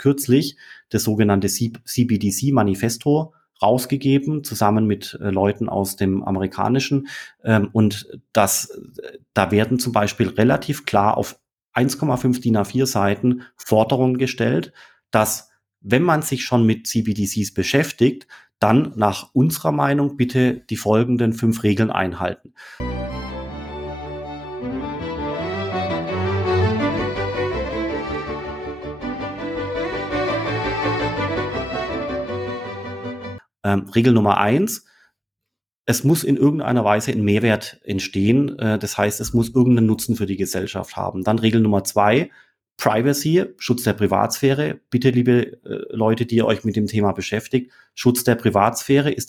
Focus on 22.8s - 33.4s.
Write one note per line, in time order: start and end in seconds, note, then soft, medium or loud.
22.80 23.11 B1 medium
22.80 23.11 B2 medium
22.80 22.93 B3 medium
22.80 22.93 B4 medium
22.80 22.92 B5 medium
22.92 23.11 D4 medium
22.92 23.11 D5 medium
22.92 23.11 G5 medium
23.10 23.48 C2 medium
23.10 23.49 C3 medium
23.10 23.29 C4 medium
23.10 23.29 A4 medium
23.10 23.28 C6 medium
23.30 23.49 E4 medium
23.30 23.49 C5 medium
23.30 23.49 A5 soft
23.49 24.44 D2 medium
23.49 24.44 D3 medium
23.49 23.67 D4 medium
23.49 23.67 A4 medium
23.49 23.67 F#5 medium
23.68 23.88 F#4 soft
23.68 23.87 D5 soft
23.68 23.87 A5 soft
23.87 24.06 D4 soft
23.87 24.07 A4 medium
23.87 24.06 F#5 soft
24.06 24.25 F#4 soft
24.06 24.26 D5 soft
24.06 24.25 A5 soft
24.24 24.43 D4 soft
24.24 24.43 A4 soft
24.24 24.42 F#5 soft
24.43 24.62 F#4 medium
24.43 24.64 D5 soft
24.43 24.62 A5 soft
24.61 24.71 B1 medium
24.61 24.71 B3 medium
24.61 24.66 B3 medium
24.71 24.75 C2 medium
24.71 24.81 C3 medium
24.71 24.80 C4 medium
24.71 24.81 C4 medium
24.80 24.88 D2 medium
24.80 25.00 D3 medium
24.80 24.98 D4 medium
24.80 24.99 D4 medium
24.98 25.06 E2 medium
24.98 25.07 E3 medium
24.98 25.17 E4 medium
24.98 25.33 B4 medium
25.17 25.25 D2 medium
25.17 25.36 D3 medium
25.17 25.35 D4 medium
25.35 25.44 E2 medium
25.35 25.45 E3 medium
25.35 25.45 E4 loud
25.35 25.45 E4 medium
25.35 25.72 E5 medium
25.44 25.53 F#2 medium
25.44 25.54 F#3 medium
25.44 25.54 F#4 medium
25.53 25.72 G2 medium
25.53 25.61 G3 medium
25.53 25.72 G4 medium
25.72 25.90 F#2 loud
25.72 25.79 F#3 loud
25.72 25.79 F#4 loud
25.72 25.90 F#4 loud
25.72 26.09 D5 medium
25.89 26.08 E2 medium
25.89 25.98 E3 medium
25.89 25.97 E4 medium
26.07 26.26 F#2 loud
26.07 26.27 F#3 loud
26.07 26.26 F#4 loud
26.07 26.15 F#4 medium
26.07 26.81 A4 medium
26.26 26.44 G2 loud
26.26 26.45 G3 loud
26.26 26.33 G4 medium
26.26 26.44 G4 loud
26.44 26.63 F#2 loud
26.44 26.52 F#3 loud
26.44 26.62 F#4 loud
26.61 26.81 A2 loud
26.61 26.81 A3 loud
26.61 26.80 A4 loud
26.61 26.69 A4 loud
26.79 26.88 G1 loud
26.79 26.89 D4 loud
26.79 26.89 D4 medium
26.79 27.52 B4 loud
26.79 26.89 B4 medium
26.79 26.87 D5 medium
26.90 26.99 E4 loud
26.97 27.06 G1 medium
26.97 27.06 D4 medium
26.97 27.06 F#4 loud
26.97 27.06 B4 medium
26.97 27.04 D5 medium
27.16 27.24 G1 medium
27.16 27.24 D4 medium
27.16 27.24 G4 loud
27.16 27.24 B4 medium
27.16 27.23 D5 medium
27.34 27.42 G1 medium
27.34 27.42 D4 medium
27.34 27.53 F#4 loud
27.34 27.43 B4 medium
27.34 27.41 D5 medium
27.52 27.61 C2 medium
27.52 27.61 A3 medium
27.52 27.63 E4 loud
27.52 27.61 A4 medium
27.52 27.89 C5 medium
27.52 27.60 E5 medium
27.64 27.67 D4 loud
27.70 27.79 C2 medium
27.70 27.80 A3 medium
27.70 27.90 E4 loud
27.70 27.80 A4 medium
27.70 27.78 E5 medium
27.88 27.98 D2 medium
27.88 27.98 D4 medium
27.88 28.27 G4 loud
27.88 28.83 A4 medium
27.88 27.98 A4 medium
27.88 27.96 D5 medium
28.07 28.16 D2 medium
28.07 28.17 D4 medium
28.07 28.18 A4 medium
28.07 28.15 D5 medium
28.27 28.35 D2 medium
28.27 28.36 D4 medium
28.27 28.84 F#4 medium
28.27 28.36 A4 medium
28.27 28.34 D5 medium
28.44 28.54 D2 medium
28.44 28.55 D4 medium
28.44 28.55 A4 medium
28.44 28.52 D5 soft
28.62 28.72 D2 medium
28.62 28.72 D4 medium
28.62 28.72 A4 medium
28.62 28.70 D5 medium
28.82 28.91 D2 medium
28.82 28.92 D4 medium
28.82 28.92 A4 medium
28.82 28.90 D5 soft
28.99 29.09 G1 medium
28.99 29.10 B3 loud
28.99 29.10 D4 medium
28.99 29.34 G4 medium
28.99 29.10 B4 medium
28.99 29.09 D5 medium
29.12 29.21 C4 medium
29.20 29.28 G1 medium
29.20 29.39 D4 medium
29.20 29.29 D4 medium
29.20 29.28 B4 medium
29.20 29.27 D5 medium
29.36 29.46 G1 medium
29.36 29.47 D4 medium
29.36 29.57 E4 loud
29.36 30.08 B4 medium
29.36 29.47 B4 medium
29.36 29.46 D5 medium
29.57 29.64 G1 medium
29.57 29.75 D4 loud
29.57 29.65 D4 medium
29.57 29.65 B4 medium
29.57 29.64 D5 medium
29.74 29.82 G1 medium
29.74 29.83 D4 medium
29.74 29.83 E4 loud
29.74 29.83 B4 medium
29.74 29.83 D5 medium
29.85 29.94 F#4 loud
29.93 30.01 G1 medium
29.93 30.00 D4 medium
29.93 30.11 G4 loud
29.93 30.00 B4 medium
29.93 30.00 D5 medium
30.10 30.19 A1 medium
30.10 30.19 D4 medium
30.10 30.29 F#4 loud
30.10 30.19 C5 medium
30.10 30.46 D5 loud
30.10 30.18 D5 medium
30.28 30.37 A1 medium
30.28 30.36 D4 medium
30.28 30.46 E4 loud
30.28 30.36 C5 medium
30.28 30.35 D5 medium
30.46 30.54 A1 loud
30.46 30.54 D4 medium
30.46 30.65 F#4 loud
30.46 31.18 A4 loud
30.46 30.54 C5 medium
30.46 30.53 D5 medium
30.63 30.72 A1 medium
30.63 30.72 D4 medium
30.63 30.82 G4 loud
30.63 30.72 C5 medium
30.63 30.71 D5 medium
30.81 30.90 A1 medium
30.81 30.91 D4 medium
30.81 31.01 F#4 loud
30.81 30.91 C5 medium
30.81 30.89 D5 medium
31.00 31.08 A1 loud
31.00 31.07 D4 medium
31.00 31.08 A4 loud
31.00 31.07 C5 medium
31.00 31.07 D5 medium
31.16 31.25 G1 loud
31.16 31.25 D4 medium
31.16 31.27 D4 loud
31.16 31.53 B4 medium
31.16 31.25 B4 medium
31.16 31.24 D5 medium
31.28 31.37 E4 loud
31.36 31.43 G1 medium
31.36 31.44 D4 medium
31.36 31.44 F#4 loud
31.36 31.44 B4 medium
31.36 31.43 D5 medium
31.53 31.62 C2 medium
31.53 31.62 C4 medium
31.53 31.61 G4 loud
31.53 31.62 A4 medium
31.53 31.90 E5 medium
31.53 31.62 E5 medium
31.72 31.79 C2 medium
31.72 31.80 C4 medium
31.72 31.90 F#4 loud
31.72 31.80 A4 medium
31.72 31.81 E5 medium
31.89 31.98 D2 medium
31.89 31.99 C4 medium
31.89 31.94 E4 loud
31.89 31.99 A4 medium
31.89 32.27 D5 medium
31.89 31.98 D5 medium
32.00 32.04 D4 medium
32.08 32.17 D2 medium
32.08 32.17 C4 medium
32.08 32.16 F#4 loud
32.08 32.17 A4 medium
32.08 32.16 D5 medium
32.25 32.35 G2 medium
32.25 32.36 B3 medium
32.25 32.65 F#4 loud
32.25 33.22 B4 medium
32.25 32.36 B4 medium
32.25 32.35 D5 medium
32.46 32.55 G2 medium
32.46 32.54 B3 medium
32.46 32.54 B4 medium
32.46 32.55 D5 soft
32.65 32.74 G2 medium
32.65 32.73 B3 medium
32.65 33.04 G4 medium
32.65 32.73 B4 medium
32.65 32.73 D5 medium
32.84 32.92 G2 medium
32.84 32.92 B3 medium
32.84 32.92 B4 medium
32.84 32.92 D5 soft
33.03 33.11 G2 medium
33.03 33.11 B3 medium
33.03 33.11 B4 medium
33.03 33.11 D5 medium
33.22 33.30 G2 medium
33.22 33.30 B3 medium
33.22 33.30 B4 medium
33.22 33.30 D5 soft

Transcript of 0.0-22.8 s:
kürzlich das sogenannte CBDC-Manifesto rausgegeben, zusammen mit äh, Leuten aus dem amerikanischen. Ähm, und das, da werden zum Beispiel relativ klar auf 1,5 DIN A4 Seiten Forderungen gestellt, dass wenn man sich schon mit CBDCs beschäftigt, dann nach unserer Meinung bitte die folgenden fünf Regeln einhalten.